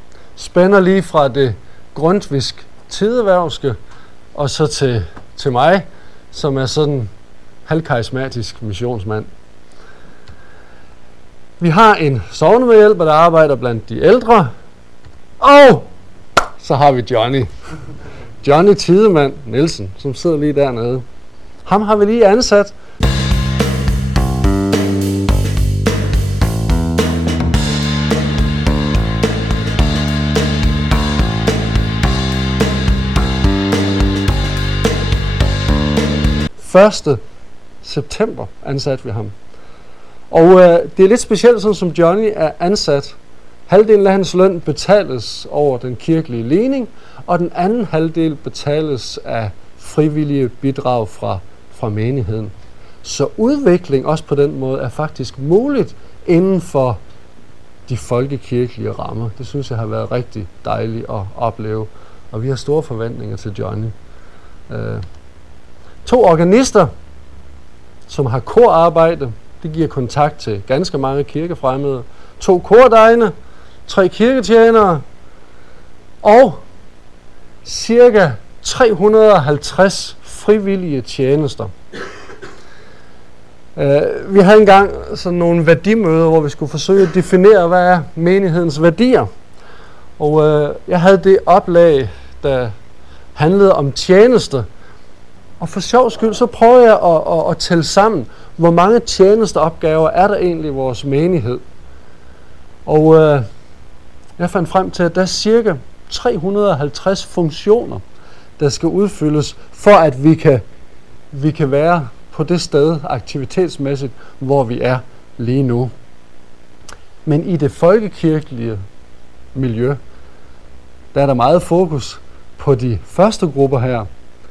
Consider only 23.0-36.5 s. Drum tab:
CC |x---------------|----------------|x-x-x-x-x-x-x-x-|x-x-x-x-x-x-x-x-|
HH |--o-o-o-o-o-o-o-|o-o-o-o-o-o-o---|----------------|----------------|
SD |-o--o-------o---|-o--o-------o-o-|-o--o-------o--o|-o--o-------o---|
FT |----------------|---------------o|----------------|----------------|
BD |o-o---o-o-o-----|o-o---o-o-o-----|o-----o-o-o---o-|o-----o-o-o---o-|

CC |x-x-x-x-x-x-x-x-|x-x-x-x-x-x-x-x-|
HH |----------------|----------------|
SD |----o-------o--o|-o--o-------o--o|
FT |----------------|----------------|
BD |o-----o-o-o---o-|o-----o-o-o---o-|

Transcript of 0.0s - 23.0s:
spænder lige fra det grundvisk tideværvske, og så til, til mig, som er sådan halvkarismatisk missionsmand. Vi har en sovnemedhjælper, der arbejder blandt de ældre, og så har vi Johnny. Johnny Tidemand Nielsen, som sidder lige dernede. Ham har vi lige ansat